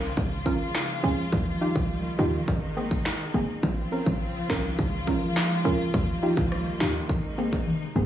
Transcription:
Already playing: C2 C#3 F3 A#3 C4 F4
0.17 C#2 F3 G#3, kick
0.46 C#4 F4 A#4, kick
0.75 finger snap, snare
1.03 C#2 C#4 F4 G#4
1.32 D#2 D#3 G3, kick
1.61 D#4 F4 G4
1.76 C#2, kick
2.19 D#2 D#4 F4 G4
2.48 G#1 C3 G#3 D#4, kick
2.77 A#3 C4 G#4
2.91 kick
3.05 finger snap, snare
3.34 G1 A#3 C4 G#4
3.63 A#1 C#3 F3 C4 F4, kick
3.92 C4 C#4 A#4
4.06 A#1, kick
4.49 C2 C4 C#4 A#4, finger snap, kick, snare
4.79 C#2 G#3 A#3, kick
5.07 C#4 F4 A#4, kick
5.36 finger snap, snare
5.64 C#2 C#4 F4 A#4
5.94 D#2 D#3 G3, kick
6.23 D#4 F4 G4
6.37 C#2, kick
6.52 cross-stick
6.80 D#2 D#4 F4 G4, finger snap, snare
7.09 G#1 C3 G#3 D#4, kick
7.38 A#3 C4 G#4
7.53 kick
7.67 high tom
7.96 G1 A#3 C4 G#4, mid tom

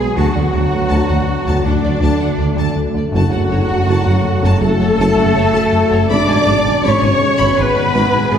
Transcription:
Already playing: F#3 G#3 B3 F#4 G#4 B4 G#5
0.16 D2 D3 F#3 A3 D4 F#4 A4 F#5 A5
0.34 D2 D3 F#5
0.52 D2 D5
0.70 D2 F#5
0.89 D2 A5
1.08 D2 F#5
1.27 D2
1.46 D2 A5
1.64 D2 D3 D4 D5 F#5
1.83 D2 D3 D5
2.01 D2 A5
2.20 D2 F#5
2.38 D2 D5
2.56 D2 A5
2.76 D2
2.94 D2 D3 D5
3.12 F#1 F#2 C#3 F#3 C#4 F#4 F#5 A5
3.30 F#1 F#3 F#5
3.49 F#1 F#2 C#5
3.68 F#1 F#2 F#5
3.87 F#1 F#2 A5
4.06 F#1 F#2 F#5
4.25 F#2
4.43 F#1 F#2 A5
4.60 F#1 F#2 A3 A4 F#5 A5
4.80 F#1 F#3 C#5
4.98 F#1 F#2 A5
5.17 F#1 F#2 F#5
5.35 F#1 F#2 C#5
5.53 F#1 F#2 A5
5.73 F#2
5.91 F#1 F#3 C#5
6.09 G#1 G#2 B2 D3 G#3 B3 D4 G#4 B4 D5 B5 D6
6.27 G#1 G#3 G#5
6.46 G#1 G#2 D5
6.65 G#1 G#2 G#5
6.83 G#1 G#2 C#4 C#5 B5 C#6
7.01 G#1 G#2 G#5
7.21 G#2
7.38 G#1 G#2 B5
7.56 G#1 G#2 B3 B4 G#5 B5
7.75 G#1 G#3 D5
7.93 G#1 G#2 B5
8.12 G#1 G#2 G#5
8.30 G#1 G#2 G#3 G#4 D5 G#5

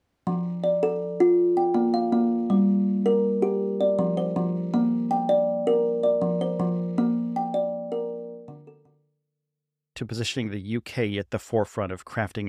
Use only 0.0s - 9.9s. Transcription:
0.27 F3
0.64 D5
0.83 A4
1.20 F4
1.57 G5
1.74 A#3
1.94 F5
2.12 A#3
2.50 G3
3.06 A#4
3.42 G4
3.81 D5
3.99 F3
4.17 C5
4.36 F3
4.74 A#3
5.11 G5
5.29 D5
5.67 A#4
6.03 D5
6.22 F3
6.41 C5
6.60 F3
6.98 A#3
7.36 G5
7.54 D5
7.92 A#4
8.48 D3
8.67 A4
8.85 D3

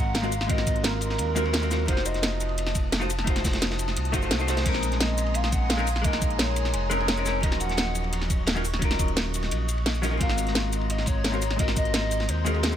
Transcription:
Already playing: G#1 G#3 C4 F4 F#4 A#4 F5 A#5 C6
0.00 F#5
0.15 F5, snare, closed hi-hat, ride
0.22 G#3 C4 F4 F#4 A#4, shaker
0.32 closed hi-hat, ride, shaker
0.41 G#1, snare
0.47 G#1 G#3 C4 F4 D#5, kick, closed hi-hat, ride
0.51 F#4 A#4
0.58 snare
0.67 kick, closed hi-hat, ride, shaker
0.76 closed hi-hat
0.84 A#4, snare, closed hi-hat, ride
1.01 closed hi-hat, ride, shaker
1.10 snare
1.18 D#2 A#4, closed hi-hat, ride
1.35 G#3 C4 F4 F#4 A#4, closed hi-hat, ride, shaker
1.44 G#3 C4 F4 F#4 A#4, ride
1.53 snare, closed hi-hat, ride
1.61 G#3 C4 F4 F#4 A#4, shaker
1.70 G#3 C4 F4 F#4 A#4, snare, closed hi-hat, ride, shaker
1.86 F1 A3 D#4 F4 C5 A5 D#6, kick, closed hi-hat, ride
1.90 F#4 C5
1.97 snare
2.05 D#5, closed hi-hat, ride, shaker
2.14 snare, closed hi-hat
2.22 snare, closed hi-hat, ride
2.40 closed hi-hat, ride, shaker
2.49 ride
2.58 closed hi-hat, ride
2.66 snare
2.75 kick, closed hi-hat, ride, shaker
2.92 snare, closed hi-hat, ride
3.00 A3 D#4 F4 F#4 C5, shaker
3.10 closed hi-hat, ride, shaker
3.18 F1, snare
3.24 F1 A3 D#4 F4, kick, closed hi-hat, ride
3.29 F#4 C5
3.36 snare, closed hi-hat
3.44 kick, snare, closed hi-hat, ride, shaker
3.53 snare, closed hi-hat, ride
3.62 snare, closed hi-hat, ride
3.70 snare, ride
3.79 closed hi-hat, ride, shaker
3.87 snare
3.96 C2, closed hi-hat, ride
4.05 closed hi-hat
4.12 F#1 A3 D#4 F4 F#4 C5, kick, closed hi-hat, ride, shaker
4.21 A3 D#4 F4 F#4 C5, ride, shaker
4.31 C2, snare, closed hi-hat, ride
4.38 A3 D#4 F4 F#4 C5, shaker
4.47 A3 D#4 F4 F#4 C5, snare, closed hi-hat, ride, shaker
4.57 snare, closed hi-hat, ride
4.63 A#1 G#3 C4 C#4 G#5 A#5 C6, kick, closed hi-hat, crash, ride
4.67 D#4 A#4
4.74 snare
4.82 closed hi-hat, ride, shaker
4.92 snare, closed hi-hat
5.00 D#5, snare, closed hi-hat, ride
5.18 closed hi-hat, ride, shaker
5.26 ride
5.34 F5, closed hi-hat, ride
5.44 snare
5.52 F#5, kick, closed hi-hat, ride, shaker
5.69 F5, snare, closed hi-hat, ride
5.77 G#3 C4 C#4 D#4 A#4, shaker
5.87 open hi-hat, ride, shaker
5.96 A#1, snare
6.02 A#1 G#3 A#3 D#5, kick, closed hi-hat, ride
6.06 D#4 A#4
6.13 snare
6.22 kick, closed hi-hat, ride, shaker
6.31 closed hi-hat
6.39 C#5, snare, closed hi-hat, ride
6.56 closed hi-hat, ride, shaker
6.64 snare
6.73 F1 C#5, closed hi-hat, ride
6.90 G#3 C4 C#4 D#4 A#4, closed hi-hat, ride, shaker
6.98 G#3 C4 C#4 D#4 A#4, ride
7.08 snare, closed hi-hat, ride
7.16 G#3 C4 C#4 D#4 A#4, shaker
7.25 G#3 C4 C#4 D#4 A#4, snare, open hi-hat, ride, shaker
7.41 D#1 F#3 C#4 D#4 D#5 C#6, kick, closed hi-hat, ride
7.45 F3 A#4
7.51 snare
7.60 F#5, closed hi-hat, ride, shaker
7.69 snare, closed hi-hat
7.77 snare, closed hi-hat, ride
7.95 closed hi-hat, ride, shaker
8.04 ride
8.13 closed hi-hat, ride
8.21 snare
8.30 kick, closed hi-hat, ride, shaker
8.47 snare, closed hi-hat, ride
8.54 F#3 C#4 D#4 F4 A#4, shaker
8.65 open hi-hat, ride, shaker
8.73 D#1, snare
8.79 D#1 F#3 C#4 D#4, kick, closed hi-hat, ride
8.84 F4 A#4
8.90 snare, closed hi-hat
8.99 kick, closed hi-hat, ride, shaker
9.08 closed hi-hat
9.16 snare, closed hi-hat, ride
9.34 closed hi-hat, ride, shaker
9.43 snare
9.51 A#1, closed hi-hat, ride
9.68 closed hi-hat, ride, shaker
9.78 ride
9.86 snare, closed hi-hat, ride
9.95 shaker
10.02 F#3 C#4 D#4 F4 A#4, snare, open hi-hat, ride, shaker
10.10 F#3 C#4 D#4 F4 A#4
10.17 G#1 G#3 C4 F4 A#5 C6, kick, closed hi-hat, ride
10.22 F#4 A#4 F5
10.29 snare
10.38 closed hi-hat, ride, shaker
10.47 snare, closed hi-hat
10.55 snare, closed hi-hat, ride
10.73 closed hi-hat, ride, shaker
10.81 ride
10.90 D#5, closed hi-hat, ride
10.98 snare
11.06 C#5, kick, closed hi-hat, ride, shaker
11.24 snare, closed hi-hat, ride
11.32 G#3 C4 F4 F#4 A#4, shaker
11.42 open hi-hat, ride, shaker
11.51 G#1, snare
11.56 G#1 G#3 C4 F4 D#5, kick, closed hi-hat, ride
11.61 F#4 A#4
11.68 snare
11.76 D#5, kick, closed hi-hat, ride, shaker
11.85 closed hi-hat
11.94 snare, closed hi-hat, ride
12.11 closed hi-hat, ride, shaker
12.20 snare
12.29 D#2 C5, closed hi-hat, ride
12.45 G#3 C4 F4 F#4 G#4 A#4, closed hi-hat, ride, shaker
12.53 G#3 C4 F4 F#4 A#4, ride
12.63 snare, closed hi-hat, ride
12.71 G#3 C4 F4 F#4 A#4, shaker

